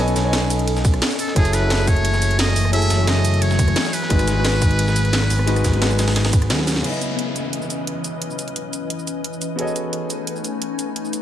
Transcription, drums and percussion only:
0.08 closed hi-hat, cabasa
0.16 snare, closed hi-hat, ride, cabasa
0.33 snare, closed hi-hat, ride
0.42 cross-stick
0.50 closed hi-hat, ride, cabasa
0.59 closed hi-hat
0.67 closed hi-hat, ride
0.76 snare, cabasa
0.85 kick, closed hi-hat, ride, cabasa
0.94 cross-stick, closed hi-hat
1.02 snare, closed hi-hat, ride
1.11 snare, cabasa
1.19 open hi-hat, ride, cabasa
1.28 snare
1.36 kick, closed hi-hat, ride
1.45 cross-stick, closed hi-hat, ride, cabasa
1.53 snare, closed hi-hat, ride, cabasa
1.70 snare, closed hi-hat, open hi-hat
1.79 cross-stick
1.88 kick, closed hi-hat, ride, cabasa
1.96 closed hi-hat
2.05 closed hi-hat, ride
2.14 snare, cabasa
2.22 closed hi-hat, ride, cabasa
2.31 closed hi-hat
2.39 snare, closed hi-hat, ride
2.48 cross-stick, snare
2.56 open hi-hat, ride, cabasa
2.65 cross-stick
2.73 closed hi-hat, ride
2.82 closed hi-hat, cabasa
2.90 snare, closed hi-hat, ride, cabasa
3.07 snare, closed hi-hat, ride
3.16 cross-stick
3.25 closed hi-hat, ride, cabasa
3.34 closed hi-hat
3.42 closed hi-hat, ride
3.51 snare, cabasa
3.59 kick, closed hi-hat, ride, cabasa
3.68 cross-stick, closed hi-hat
3.76 snare, closed hi-hat, ride
3.85 snare, cabasa
3.93 open hi-hat, ride, cabasa
4.02 snare
4.10 kick, closed hi-hat, ride
4.19 cross-stick, closed hi-hat, ride, cabasa
4.28 snare, closed hi-hat, ride, cabasa
4.45 snare, closed hi-hat, open hi-hat
4.53 cross-stick
4.62 kick, closed hi-hat, ride, cabasa
4.71 closed hi-hat
4.79 closed hi-hat, ride
4.88 snare, cabasa
4.96 closed hi-hat, ride, cabasa
5.05 closed hi-hat
5.13 snare, closed hi-hat, ride
5.22 cross-stick, snare
5.30 open hi-hat, ride, cabasa
5.39 cross-stick
5.47 closed hi-hat, ride
5.56 cross-stick, closed hi-hat, cabasa
5.64 kick, snare, closed hi-hat, ride, cabasa
5.73 closed hi-hat
5.82 snare, closed hi-hat, ride
5.91 cross-stick, cabasa
5.99 snare, closed hi-hat, open hi-hat, cabasa
6.08 snare, closed hi-hat, open hi-hat
6.16 snare, closed hi-hat, open hi-hat
6.25 snare, open hi-hat, cabasa
6.33 kick, closed hi-hat, ride, cabasa
6.42 cross-stick, closed hi-hat
6.50 snare, closed hi-hat, ride
6.59 snare
6.67 snare, open hi-hat, ride, cabasa
6.76 snare
6.84 closed hi-hat, crash
6.93 cabasa
7.02 closed hi-hat, cabasa
7.19 closed hi-hat
7.36 closed hi-hat, cabasa
7.53 closed hi-hat
7.62 cabasa
7.70 closed hi-hat, cabasa
7.87 closed hi-hat
8.04 closed hi-hat, cabasa
8.22 closed hi-hat
8.30 cabasa
8.39 closed hi-hat, cabasa
8.48 closed hi-hat
8.56 closed hi-hat
8.73 closed hi-hat, cabasa
8.90 closed hi-hat
8.99 cabasa
9.07 closed hi-hat, cabasa
9.24 closed hi-hat
9.33 cabasa
9.42 closed hi-hat, cabasa
9.59 closed hi-hat
9.68 cabasa
9.76 closed hi-hat, cabasa
9.93 closed hi-hat
10.10 closed hi-hat, cabasa
10.27 closed hi-hat
10.36 cabasa
10.45 closed hi-hat, cabasa
10.62 closed hi-hat
10.79 closed hi-hat, cabasa
10.96 closed hi-hat
11.05 cabasa
11.13 closed hi-hat, cabasa

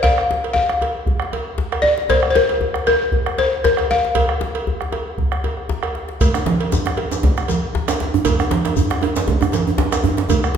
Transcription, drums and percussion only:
0.03 bombo low, cowbell, djembe slap, djembe bass
0.18 bombo rim
0.31 djembe slap, djembe tone
0.44 bombo rim, cowbell, djembe slap
0.56 djembe bass
0.69 bombo rim, djembe slap
0.81 bombo rim, cowbell, djembe tone
1.06 bombo low, djembe bass
1.20 bombo rim, djembe slap
1.32 bombo rim, cowbell, djembe tone
1.58 djembe slap, djembe bass
1.72 bombo rim, cowbell, djembe slap
1.84 djembe tone
1.98 djembe slap
2.09 bombo low, cowbell, djembe slap, djembe bass
2.23 bombo rim
2.36 djembe slap, djembe tone
2.49 bombo rim, cowbell, djembe slap
2.61 djembe bass
2.74 bombo rim, djembe slap
2.86 bombo rim, cowbell, djembe tone
3.12 bombo low, djembe bass
3.26 bombo rim, djembe slap
3.38 bombo rim, cowbell, djembe tone
3.65 djembe slap, djembe bass
3.77 bombo rim, cowbell, djembe slap
3.91 djembe tone
4.05 djembe slap
4.15 bombo low, cowbell, djembe bass
4.29 bombo rim
4.41 djembe slap, djembe tone
4.55 bombo rim, cowbell
4.67 djembe bass
4.81 bombo rim, djembe slap
4.92 bombo rim, cowbell, djembe tone
5.18 bombo low, djembe slap, djembe bass
5.32 bombo rim, djembe slap
5.44 cowbell, djembe tone
5.57 bombo rim
5.69 djembe slap, djembe bass
5.83 bombo rim, cowbell, djembe bass
5.95 bombo rim, djembe slap
6.09 djembe slap
6.21 bombo low, cowbell, djembe slap, djembe bass, low conga, shekere
6.34 bombo rim, djembe slap, shekere
6.46 djembe slap, djembe tone, high conga
6.60 bombo rim, cowbell, djembe slap
6.72 djembe slap, djembe bass, shekere
6.86 bombo rim, djembe slap
6.97 bombo rim, cowbell, djembe tone
7.12 djembe slap, shekere
7.23 bombo low, djembe slap, djembe bass, low conga
7.37 bombo rim, djembe slap, shekere
7.48 bombo rim, cowbell, high conga, djembe tone, shekere
7.75 djembe slap, djembe bass
7.88 bombo rim, cowbell, djembe slap, high conga, shekere
8.00 djembe slap, high conga, djembe tone
8.14 djembe slap, high conga, djembe bass
8.25 bombo low, cowbell, djembe slap, djembe bass, low conga, shekere
8.39 bombo rim, djembe tone, shekere
8.51 djembe slap, high conga, djembe tone
8.65 bombo rim, cowbell, djembe slap
8.76 djembe bass, shekere
8.90 bombo rim, djembe slap
9.01 bombo rim, cowbell, djembe tone
9.16 djembe slap, shekere
9.27 bombo low, djembe slap, djembe bass, low conga
9.41 bombo rim, djembe slap, djembe bass, shekere
9.52 bombo rim, cowbell, djembe slap, djembe tone, high conga, shekere
9.67 djembe tone
9.78 djembe slap, djembe bass
9.92 bombo rim, cowbell, djembe slap, high conga, shekere
10.04 djembe tone, high conga, djembe bass
10.17 djembe slap, high conga
10.29 bombo low, cowbell, djembe slap, djembe tone, djembe bass, low conga, shekere
10.43 bombo rim, shekere

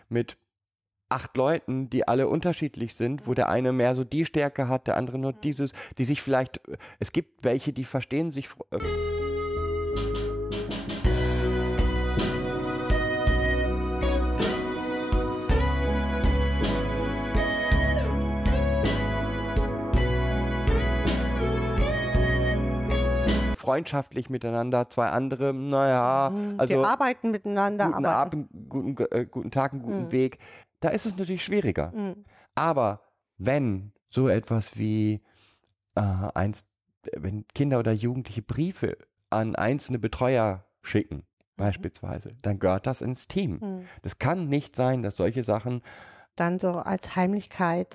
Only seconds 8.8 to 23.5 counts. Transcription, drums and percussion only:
9.95 snare
10.13 snare
10.50 snare
10.69 snare
10.88 snare
11.04 kick, crash
11.42 ride
11.78 kick, ride
12.15 snare, ride
12.53 ride
12.90 kick, ride
13.27 kick, ride
13.65 ride
14.01 ride
14.38 snare, ride
14.75 ride
15.12 kick, ride
15.49 kick, ride
15.87 ride
16.23 kick, ride
16.60 snare, ride
16.97 ride
17.35 kick, ride
17.72 kick, ride
18.08 ride
18.45 kick, ride
18.82 snare, ride
19.19 ride
19.57 kick, ride
19.93 kick, ride
20.30 ride
20.67 kick, ride
21.03 snare, ride
21.41 ride
21.78 kick, ride
22.15 kick, ride
22.51 ride
22.88 ride
23.25 snare, ride

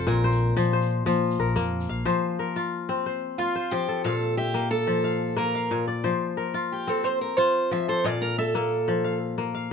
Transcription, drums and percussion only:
0.07 shaker
0.32 shaker
0.40 shaker
0.57 shaker
0.82 shaker
1.07 shaker
1.24 shaker
1.31 shaker
1.47 shaker
1.56 shaker
1.81 shaker

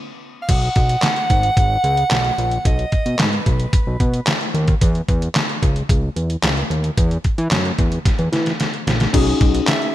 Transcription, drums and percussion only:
0.49 kick, closed hi-hat, crash
0.62 closed hi-hat
0.76 kick, closed hi-hat
0.89 closed hi-hat
1.02 snare, clap, closed hi-hat
1.16 closed hi-hat
1.30 kick, closed hi-hat
1.43 closed hi-hat
1.57 kick, closed hi-hat
1.84 closed hi-hat
1.97 closed hi-hat
2.11 snare, clap, closed hi-hat
2.25 closed hi-hat
2.38 closed hi-hat
2.51 closed hi-hat
2.65 kick, closed hi-hat
2.79 closed hi-hat
2.92 kick, closed hi-hat
3.06 closed hi-hat
3.19 snare, clap, closed hi-hat
3.33 closed hi-hat
3.46 kick, closed hi-hat
3.60 closed hi-hat
3.73 kick, closed hi-hat
4.00 kick, closed hi-hat
4.14 closed hi-hat
4.27 snare, clap, closed hi-hat
4.41 closed hi-hat
4.55 closed hi-hat
4.68 kick, closed hi-hat
4.81 kick, closed hi-hat
4.95 closed hi-hat
5.08 kick, closed hi-hat
5.22 closed hi-hat
5.35 snare, clap, closed hi-hat
5.49 closed hi-hat
5.63 kick, closed hi-hat
5.76 closed hi-hat
5.89 kick, closed hi-hat
6.16 closed hi-hat
6.30 closed hi-hat
6.43 snare, clap, closed hi-hat
6.57 closed hi-hat
6.71 closed hi-hat
6.84 closed hi-hat
6.98 kick, closed hi-hat
7.11 closed hi-hat
7.24 kick, closed hi-hat
7.38 closed hi-hat
7.51 snare, clap, closed hi-hat
7.65 closed hi-hat
7.79 kick, closed hi-hat
7.92 closed hi-hat
8.05 kick, snare, closed hi-hat
8.19 closed hi-hat
8.33 snare, closed hi-hat
8.46 snare, closed hi-hat
8.60 snare, closed hi-hat
8.74 closed hi-hat
8.87 snare, closed hi-hat
9.00 snare, closed hi-hat
9.14 kick, closed hi-hat, crash
9.27 closed hi-hat
9.41 kick, closed hi-hat
9.55 closed hi-hat
9.68 snare, clap, closed hi-hat
9.82 closed hi-hat

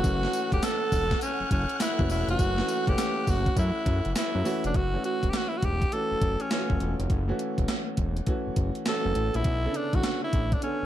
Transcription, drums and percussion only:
0.04 kick, closed hi-hat, tambourine
0.23 snare
0.33 closed hi-hat, tambourine
0.52 kick, closed hi-hat
0.62 snare, clap, closed hi-hat, tambourine
0.92 kick, open hi-hat, tambourine
1.11 kick, snare, closed hi-hat
1.21 closed hi-hat, tambourine
1.51 kick, closed hi-hat
1.69 closed hi-hat
1.80 snare, clap, closed hi-hat, tambourine
1.99 kick
2.10 open hi-hat, tambourine
2.29 closed hi-hat
2.39 kick, closed hi-hat, tambourine
2.58 snare
2.68 closed hi-hat, tambourine
2.87 kick, closed hi-hat
2.98 snare, clap, closed hi-hat, tambourine
3.27 kick, open hi-hat, tambourine
3.46 kick, closed hi-hat
3.57 kick, closed hi-hat, tambourine
3.86 kick, closed hi-hat
4.05 closed hi-hat
4.15 snare, clap, closed hi-hat, tambourine
4.45 open hi-hat, tambourine
4.64 closed hi-hat
4.74 kick, closed hi-hat
5.04 closed hi-hat
5.23 kick, closed hi-hat
5.33 snare, clap, closed hi-hat
5.62 kick, closed hi-hat
5.82 kick, closed hi-hat
5.92 closed hi-hat
6.21 kick, closed hi-hat
6.40 closed hi-hat
6.51 snare, clap, closed hi-hat
6.70 kick
6.80 closed hi-hat
7.00 closed hi-hat
7.10 kick, closed hi-hat
7.39 closed hi-hat
7.58 kick, closed hi-hat
7.68 snare, clap, closed hi-hat
7.97 kick, closed hi-hat
8.17 closed hi-hat
8.27 kick, closed hi-hat
8.56 kick, closed hi-hat
8.75 closed hi-hat
8.86 snare, clap, closed hi-hat
9.15 closed hi-hat
9.34 closed hi-hat
9.44 kick, closed hi-hat
9.74 closed hi-hat
9.93 kick, closed hi-hat
10.03 snare, clap, closed hi-hat
10.33 kick, closed hi-hat
10.52 kick, closed hi-hat
10.62 closed hi-hat

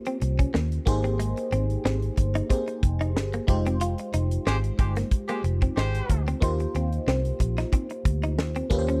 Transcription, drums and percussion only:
0.05 closed hi-hat
0.21 closed hi-hat
0.39 kick, closed hi-hat
0.55 snare
0.72 closed hi-hat
0.86 kick, closed hi-hat
1.05 closed hi-hat
1.19 closed hi-hat
1.37 closed hi-hat
1.52 closed hi-hat
1.70 closed hi-hat
1.86 snare
2.02 closed hi-hat
2.17 kick, closed hi-hat
2.35 closed hi-hat
2.50 kick, closed hi-hat
2.67 closed hi-hat
2.83 kick, closed hi-hat
3.01 closed hi-hat
3.17 snare
3.33 closed hi-hat
3.48 kick, closed hi-hat
3.66 closed hi-hat
3.81 closed hi-hat
3.98 closed hi-hat
4.13 closed hi-hat
4.31 closed hi-hat
4.47 snare
4.64 closed hi-hat
4.78 kick, closed hi-hat
4.96 snare, closed hi-hat
5.11 kick, closed hi-hat
5.28 closed hi-hat
5.44 closed hi-hat
5.62 kick, closed hi-hat
5.78 snare
5.94 closed hi-hat
6.09 kick, closed hi-hat
6.27 closed hi-hat
6.42 kick, closed hi-hat
6.59 closed hi-hat
6.75 closed hi-hat
6.92 closed hi-hat
7.08 snare
7.25 closed hi-hat
7.40 kick, closed hi-hat
7.57 snare, closed hi-hat
7.72 kick, closed hi-hat
7.90 closed hi-hat
8.05 kick, closed hi-hat
8.23 closed hi-hat
8.39 snare
8.55 closed hi-hat
8.70 kick, closed hi-hat
8.88 closed hi-hat

